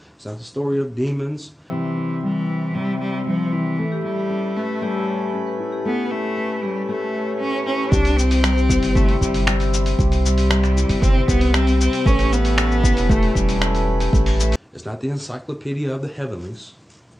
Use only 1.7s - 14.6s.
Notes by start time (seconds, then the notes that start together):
Already playing: C3 G3 C4 E4 G4 C5
1.72 C3 E3
1.97 E4
2.23 E3 G3
2.49 C4
2.75 C3 G3
3.01 G3
3.27 F3 G3
3.52 E3 E4
3.78 A2 A3
3.92 G4
4.04 G3 E4
4.16 G4 B4
4.27 A3 C#4
4.56 A3 C#4 B4
4.81 G3 A3 C#4 G4
5.08 G4
5.34 C#4
5.47 B4
5.59 E4
5.72 G4
5.85 A3 B3
5.99 G4
6.11 A3 E4
6.37 C#4 B4
6.63 G3 C#4 G4
6.89 A3 G4
7.15 C#5
7.28 G4
7.40 C#4
7.54 G4
7.66 C#4 E4 G4
7.80 G4
7.92 C2 C3 D4 G4, kick, cabasa
8.05 G3, open hi-hat, cabasa
8.17 C4, cabasa
8.31 C5, open hi-hat, cabasa
8.37 C5
8.43 G3, finger snap, cabasa
8.57 G4, cabasa
8.69 E4, kick, cabasa
8.83 G1 G4, open hi-hat, cabasa
8.95 C3 A3 E4, kick, cabasa
9.09 open hi-hat
9.21 G1 G3 C4 C5, kick, cabasa
9.34 open hi-hat, cabasa
9.47 G3 G4, finger snap, cabasa
9.60 open hi-hat, cabasa
9.73 G4, cabasa
9.86 open hi-hat, cabasa
9.99 C2 C3 G4, kick, cabasa
10.12 C5, open hi-hat, cabasa
10.25 G3, cabasa
10.38 G4, open hi-hat, cabasa
10.51 G3, finger snap, cabasa
10.64 G4, finger snap, cabasa
10.77 E4, cabasa
10.89 G1, kick, open hi-hat, cabasa
11.02 C3 C4 C5, kick, cabasa
11.28 C2 B3 C4 G4, kick, cabasa
11.41 open hi-hat
11.54 G3 C4 G4, finger snap, cabasa
11.67 open hi-hat, cabasa
11.80 C4, cabasa
11.93 C5, open hi-hat, cabasa
12.06 A1 A2 A3 C#4 B4, kick, cabasa
12.19 G4, open hi-hat, cabasa
12.32 B3, cabasa
12.37 C#4
12.45 G4 B4, open hi-hat, cabasa
12.58 A3 C#4, finger snap, cabasa
12.72 cabasa
12.83 E4 B4, kick, cabasa
12.97 E1, open hi-hat, cabasa
13.09 A3 G4, kick, cabasa
13.23 open hi-hat
13.35 E1 G3 C#4 G4, kick, cabasa
13.49 open hi-hat, cabasa
13.61 C#4, finger snap, cabasa
13.74 B4, open hi-hat, cabasa
14.00 G4, open hi-hat, cabasa
14.13 A1 A3 B4, kick, cabasa
14.26 G4, open hi-hat, cabasa
14.39 A3, cabasa
14.52 open hi-hat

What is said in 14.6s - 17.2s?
It's not the encyclopedia of the heavenlies.